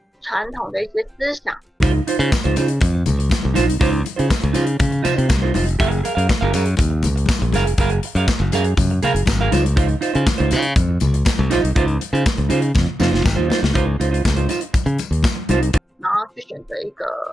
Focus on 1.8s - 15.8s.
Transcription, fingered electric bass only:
1.80 1.99 C#2 medium
2.19 2.30 C#3 loud
2.45 2.55 C#2 loud
2.58 2.78 C#3 loud
2.82 3.02 F2 loud
3.08 3.28 C#2 medium
3.45 3.55 C2 loud
3.58 3.67 A#1 loud
3.70 3.80 C2 medium
3.81 4.02 C#2 loud
4.19 4.29 C#3 medium
4.44 4.54 C#2 loud
4.56 4.76 C#3 loud
4.80 5.01 C#3 loud
5.18 5.28 C3 medium
5.30 5.51 C2 medium
5.55 5.76 F1 medium
5.80 6.01 F#1 loud
6.17 6.27 F#2 medium
6.42 6.52 F#1 loud
6.54 6.75 F#2 loud
6.79 7.06 D#2 medium
7.05 7.25 C#2 medium
7.42 7.52 A#1 medium
7.54 7.66 F#1 loud
7.66 7.76 F1 medium
7.78 7.99 F#1 loud
8.15 8.26 F#2 loud
8.40 8.50 F#1 loud
8.52 8.73 F#2 loud
8.78 8.98 F#2 medium
9.14 9.25 F#1 medium
9.27 9.48 G#1 medium
9.52 9.94 C#2 loud
10.15 10.25 C#3 medium
10.40 10.54 C#2 loud
10.52 10.73 C#3 loud
10.76 10.97 F2 medium
11.02 11.22 C#2 medium
11.39 11.51 C2 loud
11.51 11.62 A#1 loud
11.64 11.74 C2 medium
11.76 11.97 C#2 loud
12.13 12.23 C#3 medium
12.38 12.49 C#2 loud
12.50 12.71 C#3 medium
12.76 12.86 F2 medium
13.00 13.11 F2 loud
13.13 13.23 F1 medium
13.25 13.36 G#1 loud
13.38 13.48 D#2 loud
13.63 13.73 C#2 medium
13.76 13.96 C#2 loud
14.00 14.21 C#2 medium
14.25 14.46 C#2 medium
14.74 muted fingered electric bass stroke soft
14.86 14.97 C#3 loud
15.11 15.22 D#2 medium
15.49 15.70 C2 medium
15.74 15.78 C#2 loud

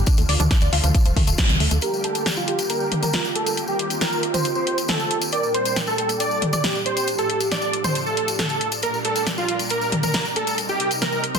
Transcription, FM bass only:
0.18 0.25 D2 medium
0.29 0.36 D2 loud
0.40 0.47 D2 medium
0.62 0.69 D2 medium
0.73 0.80 D2 loud
0.84 0.91 D2 medium
1.06 1.13 D1 medium
1.16 1.24 D2 loud
1.27 1.35 D1 medium
1.49 1.57 C2 medium
1.60 1.68 D2 loud
1.71 1.79 D2 medium

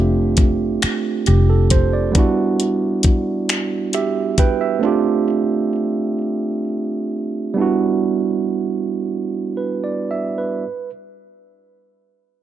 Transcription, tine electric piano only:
0.00 2.10 A3 medium
0.00 2.11 C4 medium
0.00 2.12 D4 medium
0.00 2.13 F4 medium
0.00 1.25 G4 medium
1.27 1.48 G4 medium
1.50 1.70 A4 medium
1.71 1.92 C5 medium
1.93 2.35 D5 medium
2.12 4.76 G3 medium
2.12 4.77 B3 medium
2.12 4.78 D4 medium
2.17 4.79 E4 medium
2.17 3.91 F#4 medium
3.94 4.36 G4 medium
3.94 4.35 E5 medium
4.39 4.60 B4 medium
4.39 4.80 G5 medium
4.61 5.03 E5 medium
4.79 7.51 A3 medium
4.79 7.52 C4 medium
4.79 7.53 D4 medium
4.85 7.54 F4 medium
4.85 7.54 G4 medium
7.54 10.58 G3 medium
7.54 10.59 B3 medium
7.54 10.60 D4 medium
7.59 10.61 E4 medium
7.59 10.62 F#4 medium
9.57 9.81 B4 soft
9.84 10.08 D5 soft
10.11 10.36 E5 soft
10.38 10.90 B4 soft

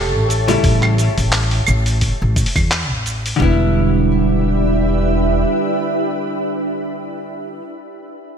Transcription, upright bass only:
0.00 0.15 E1 medium
0.15 0.55 A1 medium
0.64 1.06 A1 loud
1.18 1.58 A1 loud
1.68 2.10 A1 loud
2.22 2.41 A1 loud
2.56 2.91 E2 medium
2.91 3.31 A1 medium
3.40 5.43 E1 loud

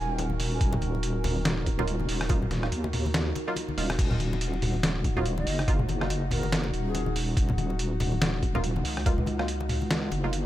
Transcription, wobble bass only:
0.00 0.59 D#1 loud
0.61 1.44 D#1 medium
1.45 2.07 D#1 loud
2.09 2.71 D#1 medium
2.72 3.34 D#2 loud
3.78 3.97 D#1 loud
3.99 4.82 D#1 loud
4.83 5.45 D#1 loud
5.47 6.72 F#1 loud
6.73 7.35 D#1 loud
7.37 8.20 D#1 medium
8.21 8.83 D#1 loud
8.85 10.10 C#2 loud
10.12 10.46 F#1 loud

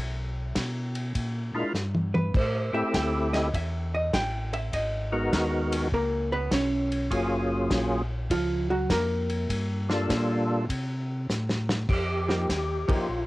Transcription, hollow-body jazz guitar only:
2.14 2.34 B4 medium
2.37 2.74 C5 medium
2.74 2.94 E5 medium
2.95 3.33 G5 medium
3.33 3.53 D#5 medium
3.55 3.93 E5 medium
3.94 4.13 D#5 medium
4.14 4.52 G5 loud
4.54 4.73 E5 medium
4.74 5.29 D#5 medium
5.94 6.31 A#3 medium
5.94 6.31 A#4 medium
6.32 6.52 B3 medium
6.32 6.51 B4 loud
6.53 7.48 C#4 medium
6.53 7.48 C#5 medium
8.31 8.70 F3 medium
8.31 8.69 F4 medium
8.70 8.90 F#3 medium
8.70 8.90 F#4 medium
8.91 9.86 A#3 medium
8.91 9.86 A#4 medium
12.28 12.46 F3 soft
12.28 12.46 A#3 soft
12.28 12.47 D#4 medium
12.28 12.47 G4 soft
12.88 13.06 F3 medium
12.88 13.06 A#3 medium
12.88 13.06 D#4 medium
12.88 13.06 G4 medium

